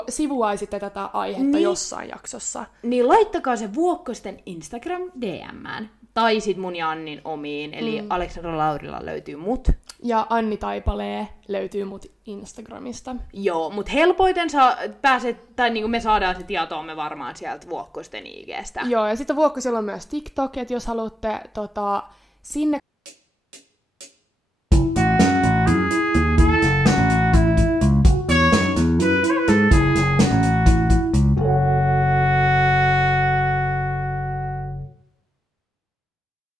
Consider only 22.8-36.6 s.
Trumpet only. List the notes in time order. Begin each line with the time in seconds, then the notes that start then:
24.96 F#4
25.66 G#4
26.38 A4
26.86 F#4
27.34 E4
28.29 C#5
29.01 B4
29.26 B4 C#5
29.37 B4
29.48 A4
29.73 G#4
30.21 F#4
31.37 F#4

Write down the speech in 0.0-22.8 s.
sivuaisitte tätä aihetta Niin. jossain jaksossa. Niin laittakaa se Vuokkosten Instagram DMään. Tai sit mun ja Annin omiin, eli mm. Aleksandra Laurilla löytyy mut. Ja Anni Taipalee löytyy mut Instagramista. Joo, mut helpoiten saa, pääset, tai niinku me saadaan se tietoomme varmaan sieltä Vuokkosten IGstä. Joo, ja sitten Vuokkosilla on myös TikTok, että jos haluatte tota, sinne